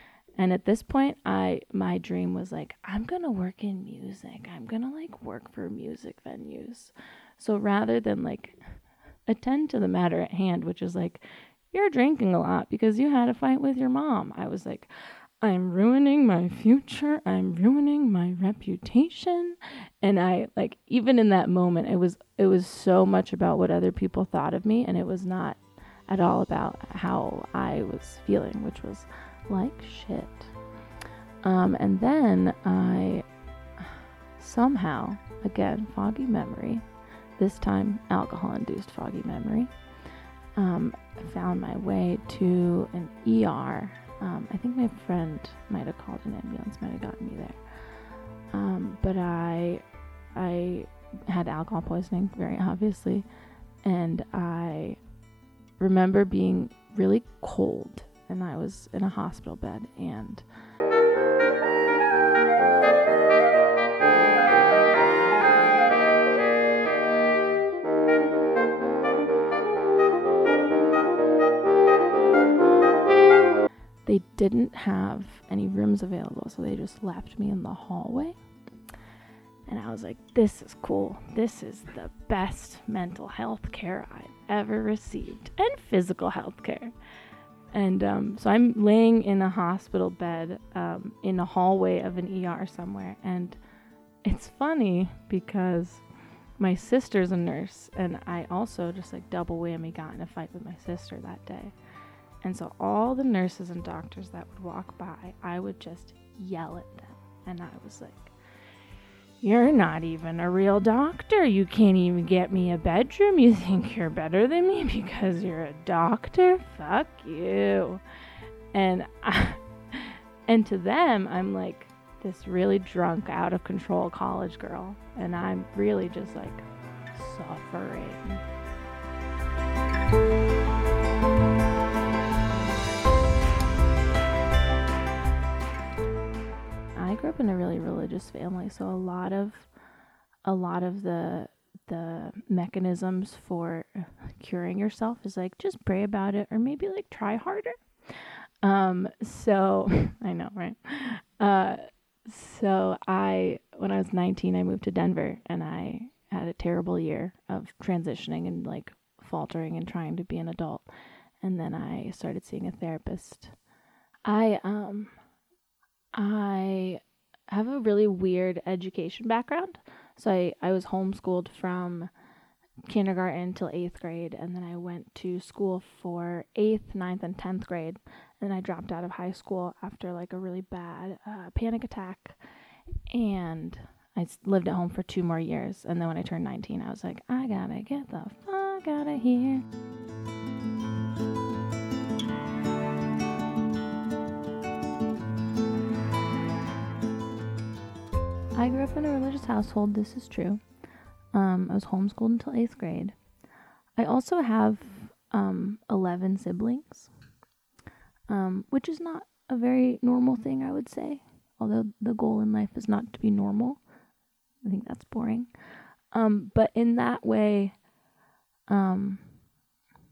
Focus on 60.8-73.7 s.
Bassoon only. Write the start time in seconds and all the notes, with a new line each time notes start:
Already playing: D#2
61.15 D#2
61.63 D#2
62.12 D#2
62.58 F2
63.06 D#2
63.53 A#2
64.00 D2
64.48 D#2
64.96 D#2
65.43 D2
65.90 D#2
66.37 A#2
66.86 D#2
67.84 D#2
68.32 D#2
68.80 D#2
69.27 D#2
69.75 D#2
70.23 F2
70.70 D#2
71.17 A#2
71.65 D#2
72.12 D2
72.60 D#2
73.07 G#2
73.55 G#2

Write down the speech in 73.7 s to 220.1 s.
they didn't have any rooms available, so they just left me in the hallway. And I was like, this is cool. This is the best mental health care I've ever received, and physical health care. And um, so I'm laying in a hospital bed um, in a hallway of an ER somewhere. And it's funny because my sister's a nurse, and I also just like double whammy got in a fight with my sister that day. And so all the nurses and doctors that would walk by, I would just yell at them. And I was like, You're not even a real doctor. You can't even get me a bedroom. You think you're better than me because you're a doctor? Fuck you. And I, and to them, I'm like, this really drunk, out of control college girl, and I'm really just like suffering. Grew up in a really religious family, so a lot of a lot of the the mechanisms for curing yourself is like just pray about it or maybe like try harder. Um, so I know, right? Uh, so I, when I was 19, I moved to Denver and I had a terrible year of transitioning and like faltering and trying to be an adult. And then I started seeing a therapist. I, um, I have a really weird education background. So I, I was homeschooled from kindergarten till eighth grade, and then I went to school for eighth, ninth, and tenth grade, and I dropped out of high school after like a really bad uh, panic attack, and I lived at home for two more years. And then when I turned 19, I was like, I gotta get the fuck out of here. I grew up in a religious household. This is true. Um, I was homeschooled until eighth grade. I also have um, 11 siblings um, which is not a very normal thing, I would say. Although the goal in life is not to be normal. I think that's boring. Um, but in that way, um,